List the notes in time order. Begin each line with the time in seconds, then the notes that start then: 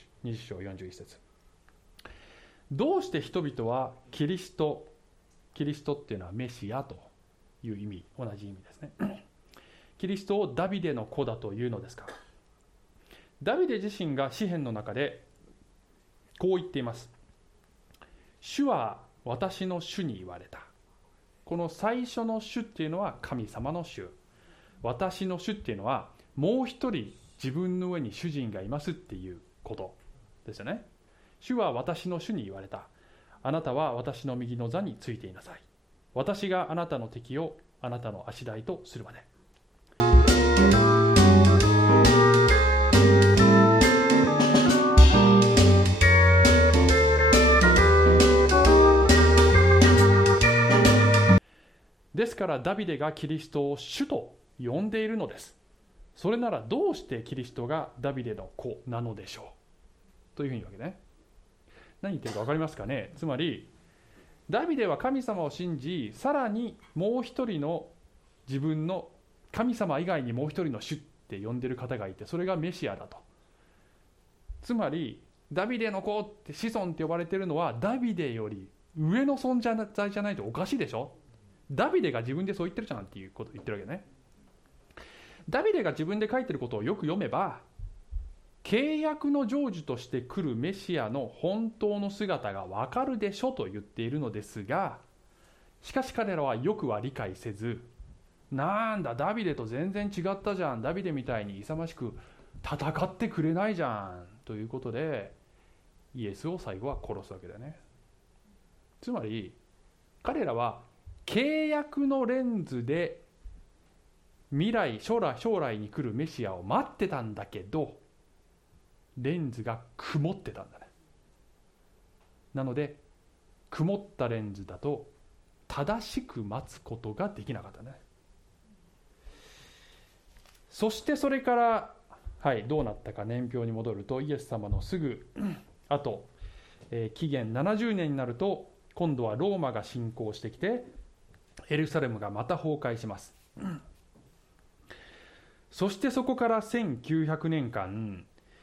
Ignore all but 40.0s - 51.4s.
Already playing: A#2 F4 G#4
40.13 A#2, kick
40.24 C#2 A4, kick, snare, hi-hat pedal, ride
40.30 F4 A#4
40.57 G3 C#4 F#4, ride
40.71 A2 E4 G4, kick, ride
41.16 F#2 G3 C#4 F#4, kick, snare, hi-hat pedal, ride
41.45 E4 G4, ride
41.57 G#2 G4, kick, ride
41.63 D#4 G#4
41.88 G#3 C4 G4 A#4
42.04 A#2 G4 A#4, kick, snare, hi-hat pedal, ride
42.34 ride
42.48 C2 G#4 C5, kick, ride
42.92 G2 G#3 C4 G4 A#4, kick, snare, hi-hat pedal, ride
43.22 ride
43.36 A2 G3 C4 E4 A4, kick, ride
43.40 E4
43.81 C3 A4 C5, kick, snare, hi-hat pedal, ride
44.10 D3 A#3 C4 F#4, ride
44.24 D3 D4 G#4
44.39 snare
44.54 snare
44.66 C3 F4, snare, hi-hat pedal
44.70 D4 F#4
44.97 kick, crash
45.10 A#2 G3 D4 F4 F#4 G4 A#4, kick
45.14 D4
45.42 ride
45.57 F#2, kick, snare, hi-hat pedal, ride
45.85 F#2, ride
46.01 F2 A#4 C#5, kick, ride
46.44 D#2, kick, snare, hi-hat pedal, ride
46.73 D3 C4 F4 A4, ride
46.88 D2 A4 C5, kick, ride
47.19 A4 C5
47.32 C2 A4 D5, kick, snare, hi-hat pedal, ride
47.61 F3 B3 D#4 F4 A#4, ride
47.76 D#2 G4 B4, kick, ride
48.05 F3 B3 D#4
48.20 C#2, kick, snare, hi-hat pedal, ride
48.49 C#4 F#4, ride
48.65 C2 A#3 D#4 G4, kick, ride
49.05 D#2 A4, kick, snare, hi-hat pedal, ride
49.10 G4 A#4
49.37 snare, ride
49.53 F2 G4 C5, kick
49.81 G4 A#4, snare, ride
49.97 G2, hi-hat pedal
50.26 G2, ride
50.41 A#2 A#4 D5, kick, ride
50.69 G#3 D4 G4, snare
50.85 G#2, kick, snare, hi-hat pedal, ride
51.14 ride
51.27 G2, mid tom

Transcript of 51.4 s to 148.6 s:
ですからダビデがキリストを主と呼んでいるのです。それならどうしてキリストがダビデの子なのでしょう？というふうに言うわけね。何言ってるか分かりますかね？つまりダビデは神様を信じさらにもう一人の自分の神様以外にもう一人の主って呼んでる方がいてそれがメシアだと。つまりダビデの子って子孫って呼ばれてるのはダビデより上の存在じゃないとおかしいでしょ？ダビデが自分でそう言ってるじゃんっていうことを言ってるわけね。ダビデが自分で書いてることをよく読めば契約の成就として来るメシアの本当の姿がわかるでしょと言っているのですがしかし彼らはよくは理解せずなんだダビデと全然違ったじゃん。ダビデみたいに勇ましく戦ってくれないじゃん。ということでイエスを最後は殺すわけだね。つまり彼らは契約のレンズで未来将来将来に来るメシアを待ってたんだけどレンズが曇ってたんだね。なので曇ったレンズだと正しく待つことができなかったね。そしてそれからはいどうなったか年表に戻るとイエス様のすぐ後、えー、紀元70年になると今度はローマが侵攻してきて エルサレムがまた崩壊します。そしてそこから1900年間